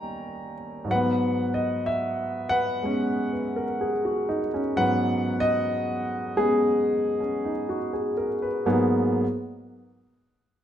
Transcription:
grand piano
Already playing: D#2 D#3 G3 A#3 C#4 D#4 C#5 G5 A#5
0.84 G#2 F#3
0.91 B4 F#5
0.95 B3
1.54 D#5
1.86 E5
2.49 B4 F#5
2.83 G#3 B3 C#4
3.33 B4
3.56 A#4
3.81 G#4
4.05 F#4
4.29 D#4
4.54 C#4
4.76 G#2 F#3 B4 F#5
4.81 B3
5.40 D#5
6.37 G#3 B3 G#4
6.41 C#4
7.20 C#4
7.45 D#4
7.69 F#4
7.93 G#4
8.17 A#4
8.42 B4
8.66 G#2 F#3 A#3 B3 G#4

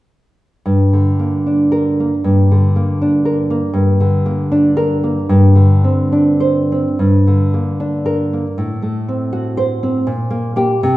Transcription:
nylon-string guitar
0.66 G2
0.93 D3
1.19 A#3
1.46 D4
1.72 A#4
2.00 A#3
2.24 G2
2.51 D3
2.76 A#3
3.02 D4
3.25 A#4
3.50 A#3
3.73 G2
4.00 D3
4.26 A#3
4.52 D4
4.77 A#4
5.04 A#3
5.29 G2
5.55 D3
5.84 C4
6.12 D4
6.40 C5
6.72 C4
6.99 G2
7.27 D3
7.54 A#3
7.80 D4
8.06 A#4
8.33 A#3
8.58 A2
8.82 A3
9.08 C4
9.33 F#4
9.57 C5
9.83 C4
10.07 A#2
10.30 A#3
10.56 A#3 G4
10.83 C3

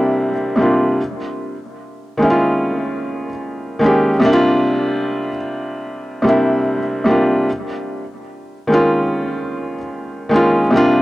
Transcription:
felt piano
Already playing: C3 G3 A#3 D4 E4
0.56 C3 G3 A#3
0.60 D4 F4
2.17 D#3 G#3 A#3
2.22 C#4 E4
2.30 F4
3.79 D#3 G#3 A#3
3.84 C#4 G4
4.20 C3 G3 A#3
4.25 D4 E4
4.33 F4
6.22 C3 G3 A#3
6.27 D4 E4
7.04 C3 G3 A#3
7.09 D4 F4
8.67 D#3 G#3 A#3
8.72 C#4 F4
10.29 D#3 G#3 A#3
10.34 C#4 F4
10.71 C3 G3 A#3
10.76 D4 F4

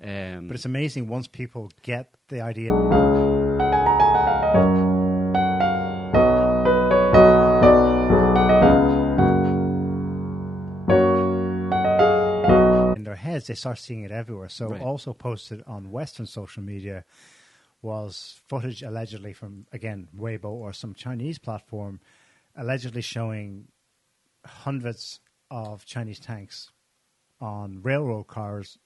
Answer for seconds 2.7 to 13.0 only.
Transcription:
grand piano
Already playing: B1 G#3 D4 G#4 F#5
2.90 C#2 G#3 C#4 G#4 F5
3.60 F#5
3.72 G#5
3.86 A#5
4.00 G#5
4.15 F#5
4.27 F5
4.43 D#5
4.54 F#2 F#3 C#4 A#4 C#5
5.35 F#5
5.60 F5
6.13 B1 F#3 B3 F#4 D#5
6.65 B4
6.91 C#5
7.13 B1 F#3 B3 F#4 D#5
7.61 B1 F#3 B3 F#4 D5
8.09 B1 F#3 B3 G#4
8.36 F#5
8.49 D#5
8.61 C#2 C#3 B3 G#4 F5
9.17 F#2 C#3 A#3 F#4 F#5
10.88 F#2 F#3 A#3 F#4 C#5
11.72 F#5
11.84 D#5
11.99 G#4 F5
12.44 B1 F5
12.48 F#3 B3 F#4 D#5

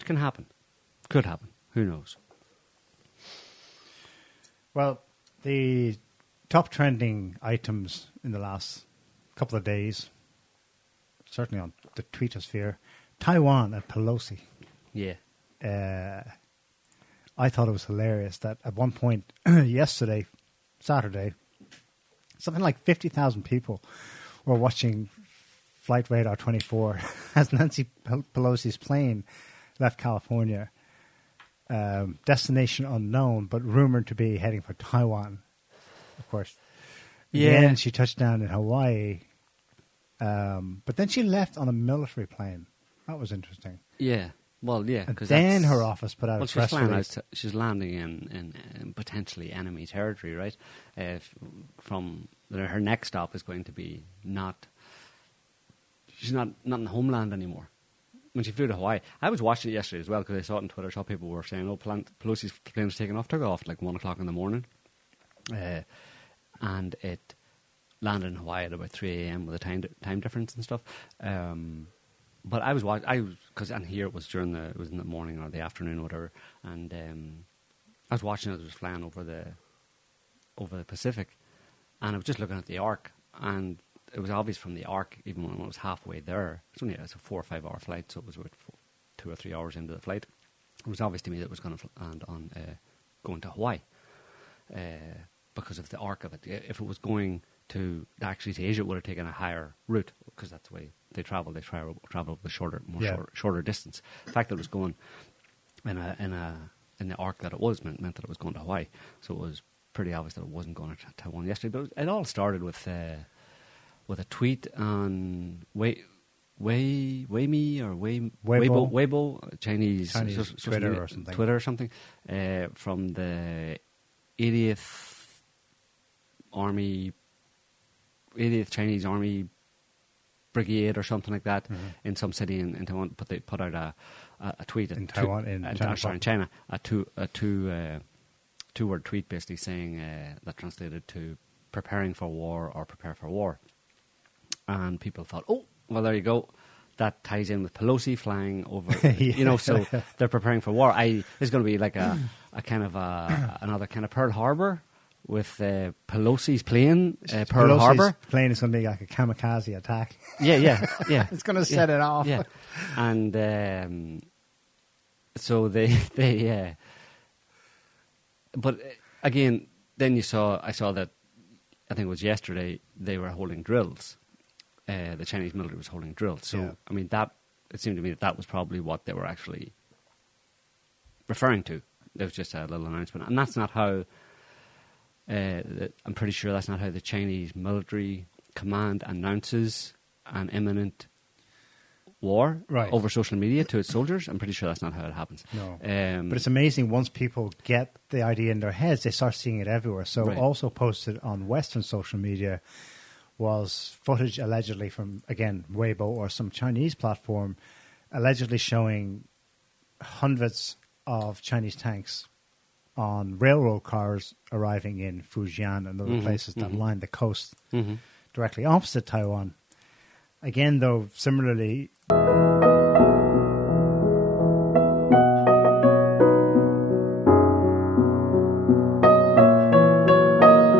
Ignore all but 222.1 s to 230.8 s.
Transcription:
upright piano
Already playing: E2 B2 E3 G#3 G#4 D#5 E5
222.27 B4
222.32 E3
222.62 B3 D#5
222.95 E5
222.99 B1 G#4
223.34 B2
223.69 E3
224.02 G#3
224.39 E3
224.74 B3 E5
225.10 B2 D#5 F#5
225.47 F#3 D#5
225.65 D#5
225.83 B2 C#5
226.19 F#3 D#4 B4
226.55 B2
226.90 F#3
227.26 F#2 D#4 G#4
227.63 F#3
227.97 B2
228.33 F#3
228.69 B2
229.02 F#3 D#5
229.36 A#2 C#5 E5
229.72 E3 C#5
230.05 F#3 C#5
230.39 A#3 D#5
230.73 F#3

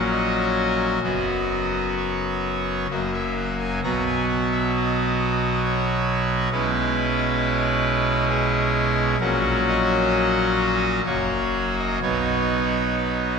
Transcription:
pipe organ
Already playing: A#1 A#2 F#3 C#4 F#4
0.11 D#5
1.03 F#1 F#2 F#3 B3 F#4 D#5
1.97 C#5
2.90 F#1 F#2 F#3 A#3 F#4 D#5
3.13 E5
3.36 F#5
3.59 G#5
3.83 B1 B2 F#3 B3 F#4 A#5
4.06 G#5
4.29 F#5
4.52 E5
4.75 D#5
5.64 C#5
6.52 B1 B2 G#3 C#4 E4 B4
8.29 G#4
9.20 A#1 A#2 F#3 C#4 F#4 A#4
9.68 D#5
11.06 F#1 F#2 F#3 A#3 F#4 C#5
11.78 D#5
12.02 B1 B2 F#3 B3 D#4 C#5
12.97 B4

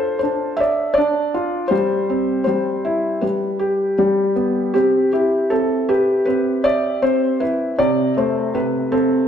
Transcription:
felt piano
Already playing: D4 F4 A4 C5
0.19 D4 C5
0.57 D5 E5
0.94 D5
0.98 D4
1.34 F4
1.68 G3 C5
2.10 C4
2.44 G3 C5
2.85 E4
3.21 G3 B4
3.59 G4
3.98 G3
4.36 B3
4.74 C4 G4
5.13 E4 G4
5.50 C4 A4
5.89 G4 B4
6.26 C4 B4
6.64 D5 E5
7.02 C4 C5
7.40 E4 B4
7.78 C3 D5
8.17 A3 C5
8.54 C3 B4
8.92 C4 A4

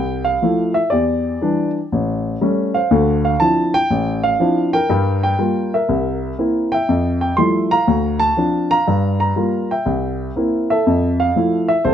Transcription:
grand piano
Already playing: C2 G5
0.25 F5
0.42 F3 A3 E4
0.74 E5
0.90 E2 G4 D5
1.41 E3 G3 D4
1.92 A1
2.41 G3 A3 C#4
2.74 C5 F5
2.91 D2 D3
3.25 F5
3.40 F3 C4 D4 E4 A5
3.74 G5
3.90 A1
4.23 F5
4.40 F3 C4 D4 E4
4.73 A#4 G5
4.90 G2 G3
5.23 G5
5.39 G3 A#3 F4
5.74 A#4 E5
5.89 C2
6.38 A#3 C4 E4
6.72 E5 G5
6.89 F2
7.21 G5
7.37 F3 G3 A3 E4 C6
7.71 F5 A#5
7.87 D2
8.20 A5
8.37 F3 C4 D4
8.71 F5 A#5
8.88 G2
9.20 A#5
9.36 G3 A#3 F4
9.71 E5 G5
9.86 C2
10.36 A#3 C4 E4
10.70 A4 E5
10.87 F2
11.20 F5
11.36 F3 A3 E4
11.68 E5
11.85 C2 A4 C5

